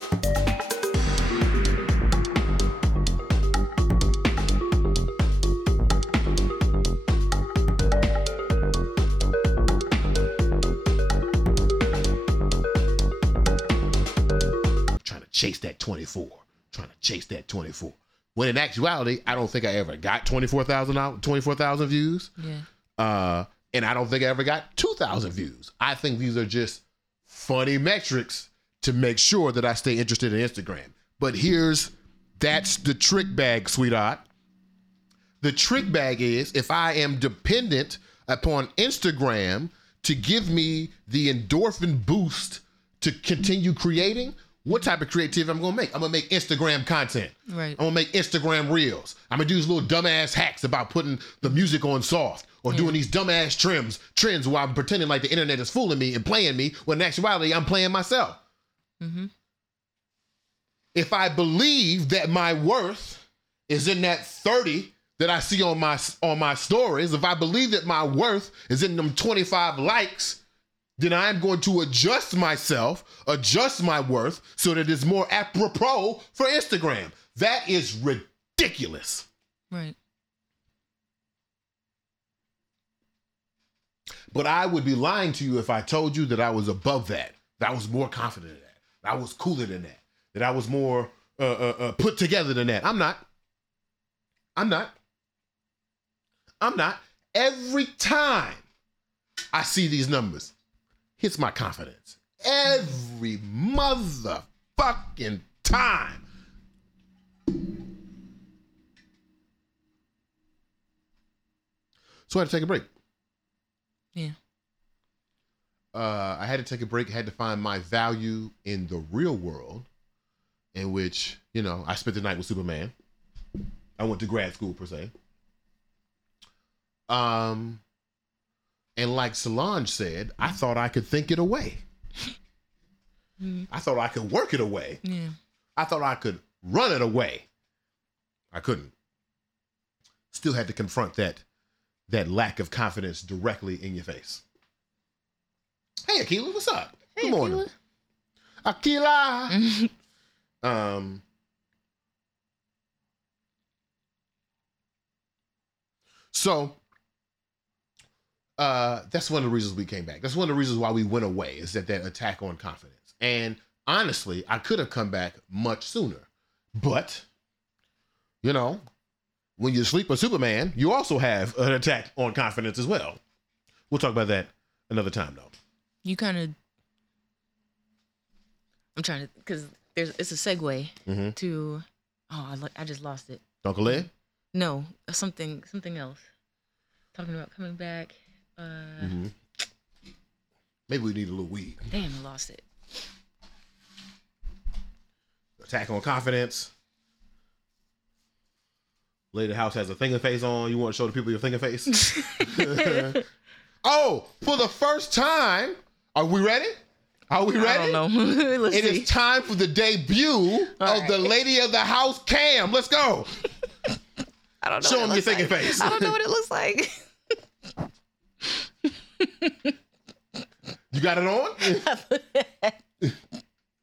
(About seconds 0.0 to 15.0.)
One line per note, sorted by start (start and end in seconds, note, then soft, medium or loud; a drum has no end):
0.00 closed hi-hat medium
0.12 closed hi-hat soft
0.12 low conga medium
0.23 0.32 G1 loud
0.23 0.27 D5 loud
0.23 closed hi-hat medium
0.23 shaker medium
0.35 0.52 G1 medium
0.35 snare medium
0.35 closed hi-hat medium
0.35 low woodblock soft
0.35 shaker soft
0.47 0.56 G5 loud
0.47 cross-stick medium
0.47 snare loud
0.47 closed hi-hat soft
0.47 shaker soft
0.60 cross-stick medium
0.60 closed hi-hat medium
0.60 low woodblock medium
0.70 0.77 A#4 medium
0.70 cross-stick medium
0.70 snare loud
0.70 closed hi-hat medium
0.70 shaker medium
0.83 0.88 G4 medium
0.83 cross-stick medium
0.83 closed hi-hat soft
0.83 shaker medium
0.94 1.00 G4 medium
0.94 kick loud
0.94 closed hi-hat medium
0.94 crash loud
0.94 downlifter medium
1.07 1.15 G1 loud
1.18 1.27 F1 medium
1.18 closed hi-hat medium
1.30 1.36 F4 medium
1.41 kick loud
1.41 snare loud
1.41 closed hi-hat medium
1.54 1.57 G4 medium
1.54 closed hi-hat soft
1.65 1.74 G1 loud
1.65 closed hi-hat medium
1.78 1.83 G4 medium
1.89 kick loud
1.89 closed hi-hat medium
2.01 2.09 A#1 medium
2.12 2.21 G1 medium
2.12 2.18 F4 medium
2.12 closed hi-hat medium
2.12 low conga medium
2.12 low woodblock medium
2.25 closed hi-hat soft
2.36 2.40 G4 medium
2.36 kick loud
2.36 snare loud
2.36 closed hi-hat medium
2.36 low woodblock soft
2.48 2.56 G1 medium
2.60 2.68 G1 medium
2.60 2.66 G4 medium
2.60 snare soft
2.60 closed hi-hat medium
2.83 kick loud
2.83 closed hi-hat medium
2.96 3.04 G1 loud
2.96 3.01 F4 medium
3.07 3.16 F1 medium
3.07 closed hi-hat loud
3.07 closed hi-hat medium
3.19 3.23 G4 medium
3.30 kick loud
3.30 snare loud
3.30 closed hi-hat medium
3.43 3.48 G4 medium
3.43 closed hi-hat soft
3.54 3.63 G1 loud
3.54 closed hi-hat medium
3.54 closed hi-hat loud
3.54 low woodblock medium
3.78 3.84 F4 medium
3.78 kick loud
3.78 closed hi-hat medium
3.90 3.98 A#1 medium
3.90 low conga medium
4.01 4.10 G1 medium
4.01 4.05 G4 medium
4.01 kick medium
4.01 closed hi-hat medium
4.14 closed hi-hat soft
4.25 4.31 G4 medium
4.25 kick loud
4.25 snare loud
4.25 closed hi-hat medium
4.37 4.45 G1 medium
4.37 snare medium
4.37 closed hi-hat medium
4.37 low woodblock medium
4.48 4.57 G1 medium
4.48 closed hi-hat medium
4.61 4.66 F4 medium
4.72 kick loud
4.72 closed hi-hat medium
4.85 4.93 G1 loud
4.85 4.88 G4 medium
4.96 5.05 F1 medium
4.96 closed hi-hat loud
4.96 closed hi-hat medium
5.08 5.14 G4 medium
5.19 kick loud
5.19 snare loud
5.19 closed hi-hat medium
5.32 closed hi-hat soft
5.43 5.52 G1 loud
5.43 5.49 F4 medium
5.43 closed hi-hat medium
5.66 5.70 G4 medium
5.66 kick loud
5.66 closed hi-hat loud
5.79 5.87 A#1 medium
5.90 5.99 G1 loud
5.90 5.96 G4 medium
5.90 closed hi-hat medium
5.90 low conga medium
5.90 low woodblock medium
6.03 closed hi-hat soft
6.14 kick loud
6.14 snare loud
6.14 closed hi-hat medium
6.14 low woodblock medium
6.26 6.34 G1 medium
6.26 6.32 F4 medium
6.37 6.46 G1 medium
6.37 snare medium
6.37 closed hi-hat medium
6.50 6.53 G4 medium
6.61 kick loud
6.61 closed hi-hat medium
6.74 6.82 G1 loud
6.74 6.79 G4 medium
6.85 6.94 F1 medium
6.85 closed hi-hat medium
6.85 closed hi-hat loud
7.08 7.14 F4 medium
7.08 kick loud
7.08 snare loud
7.08 closed hi-hat medium
7.21 closed hi-hat soft
7.32 7.41 G1 loud
7.32 7.36 G4 medium
7.32 closed hi-hat loud
7.32 closed hi-hat medium
7.32 low woodblock medium
7.56 7.62 G4 medium
7.56 kick loud
7.56 closed hi-hat medium
7.68 low conga medium
7.79 7.88 G1 loud
7.79 7.85 A#4 medium
7.79 kick medium
7.79 closed hi-hat medium
7.92 8.08 G1 medium
7.92 8.00 D5 medium
7.92 closed hi-hat soft
7.92 low woodblock medium
8.03 kick loud
8.03 snare loud
8.03 closed hi-hat medium
8.15 8.19 G4 medium
8.15 low woodblock medium
8.26 8.36 A4 medium
8.26 closed hi-hat medium
8.39 8.44 G4 loud
8.50 8.56 A#4 loud
8.50 kick loud
8.50 closed hi-hat medium
8.63 8.71 G1 loud
8.74 8.83 F1 medium
8.74 8.80 F4 medium
8.74 closed hi-hat medium
8.97 9.01 G4 medium
8.97 kick loud
8.97 snare loud
8.97 closed hi-hat medium
9.10 closed hi-hat soft
9.20 9.30 G1 loud
9.20 9.27 G4 medium
9.20 closed hi-hat medium
9.33 9.39 A#4 loud
9.45 kick loud
9.45 closed hi-hat medium
9.57 9.65 A#1 medium
9.57 9.62 F4 medium
9.68 9.77 G1 medium
9.68 closed hi-hat medium
9.68 low conga medium
9.68 low woodblock medium
9.81 9.84 G4 medium
9.81 closed hi-hat soft
9.91 kick loud
9.91 snare loud
9.91 closed hi-hat loud
9.91 low woodblock medium
10.04 10.12 G1 medium
10.04 10.10 G4 medium
10.14 10.24 G1 medium
10.14 10.21 A#4 loud
10.14 snare soft
10.14 closed hi-hat medium
10.39 10.45 F4 medium
10.39 kick loud
10.39 closed hi-hat medium
10.52 10.60 G1 loud
10.63 10.72 F1 medium
10.63 10.66 G4 medium
10.63 closed hi-hat medium
10.86 10.92 G4 medium
10.86 kick loud
10.86 snare loud
10.86 closed hi-hat medium
10.99 11.04 A#4 loud
10.99 closed hi-hat soft
11.10 11.19 G1 loud
11.10 closed hi-hat medium
11.10 low woodblock medium
11.22 11.28 F4 medium
11.34 kick loud
11.34 closed hi-hat medium
11.46 11.54 A#1 medium
11.46 11.49 G4 medium
11.46 low conga medium
11.57 11.66 G1 loud
11.57 kick medium
11.57 closed hi-hat medium
11.70 11.75 G4 medium
11.70 closed hi-hat soft
11.81 11.87 A#4 loud
11.81 kick loud
11.81 snare loud
11.81 closed hi-hat medium
11.93 12.01 G1 medium
11.93 snare loud
11.93 closed hi-hat medium
11.93 low woodblock soft
12.04 12.13 G1 medium
12.04 12.10 F4 medium
12.04 closed hi-hat medium
12.28 12.32 G4 medium
12.28 kick loud
12.28 closed hi-hat medium
12.41 12.49 G1 loud
12.51 12.61 F1 medium
12.51 12.58 G4 medium
12.51 closed hi-hat medium
12.64 12.70 A#4 loud
12.75 kick loud
12.75 snare loud
12.75 closed hi-hat medium
12.88 12.93 F4 medium
12.88 closed hi-hat soft
12.99 13.08 G1 loud
12.99 closed hi-hat medium
13.11 13.15 G4 medium
13.23 kick loud
13.23 closed hi-hat medium
13.35 13.43 A#1 medium
13.35 13.40 G4 medium
13.46 13.55 G1 loud
13.46 13.52 A#4 loud
13.46 closed hi-hat medium
13.46 low conga medium
13.46 low woodblock medium
13.59 closed hi-hat soft
13.69 13.76 F4 medium
13.69 kick loud
13.69 snare loud
13.69 closed hi-hat medium
13.69 low woodblock soft
13.82 13.90 G1 medium
13.93 14.02 G1 medium
13.93 13.97 G4 medium
13.93 snare loud
13.93 closed hi-hat medium
14.06 snare loud
14.06 closed hi-hat medium
14.17 14.23 G4 medium
14.17 kick loud
14.17 closed hi-hat medium
14.29 14.37 G1 loud
14.29 14.35 A#4 loud
14.29 closed hi-hat soft
14.41 14.50 F1 medium
14.41 closed hi-hat medium
14.53 14.58 F4 medium
14.64 kick loud
14.64 snare loud
14.64 closed hi-hat medium
14.77 14.80 G4 medium
14.77 closed hi-hat soft
14.88 14.97 G1 loud
14.88 closed hi-hat medium
14.88 low woodblock medium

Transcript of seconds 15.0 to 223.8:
trying to chase that 24, trying to chase that 24. When in actuality, I don't think I ever got 24,000 out, 24,000 views. Yeah. Uh, and I don't think I ever got 2,000 views. I think these are just funny metrics to make sure that I stay interested in Instagram. But here's that's the trick bag, sweetheart. The trick bag is if I am dependent upon Instagram to give me the endorphin boost to continue creating, what type of creativity I'm gonna make? I'm gonna make Instagram content. Right. I'm gonna make Instagram reels. I'm gonna do these little dumbass hacks about putting the music on soft or doing these dumbass trims, trends while I'm pretending like the internet is fooling me and playing me when in actuality I'm playing myself. Mm-hmm. If I believe that my worth is in that 30 that I see on my on my stories, if I believe that my worth is in them 25 likes, then I am going to adjust myself, adjust my worth so that it's more apropos for Instagram. That is ridiculous. Right. But I would be lying to you if I told you that I was above that, that I was more confident in that, that I was cooler than that, that I was more uh, uh, uh, put together than that. I'm not. I'm not. I'm not. Every time I see these numbers, hits my confidence. Every motherfucking time. So I had to take a break. Yeah. uh, I had to take a break, had to find my value in the real world, in which, you know, I spent the night with Superman. I went to grad school, per se. Um, and like Solange said, I thought I could think it away. I thought I could work it away. Yeah. I thought I could run it away. I couldn't. Still had to confront that that lack of confidence directly in your face. Hey, Akila, what's up? Good morning. Akila. um So uh that's one of the reasons we came back. That's one of the reasons why we went away is that that attack on confidence. And honestly, I could have come back much sooner. But you know, when you sleep with Superman, you also have an attack on confidence as well. We'll talk about that another time though. You kind of. I'm trying to, because there's it's a segue Mhm. to. Oh, I, lo- I just lost it. Uncle Ed? No, something something else. Talking about coming back. Uh, Mhm. Maybe we need a little weed. Damn, I lost it. Attack on confidence. Lady of the House has a finger face on. You want to show the people your finger face? oh, for the first time, are we ready? Are we ready? I don't know. Let's It is see. time for the debut All of the. Lady of the House cam. Let's go. I don't know. Show them your looks thinking like. face. I don't know what it looks like. You got it on?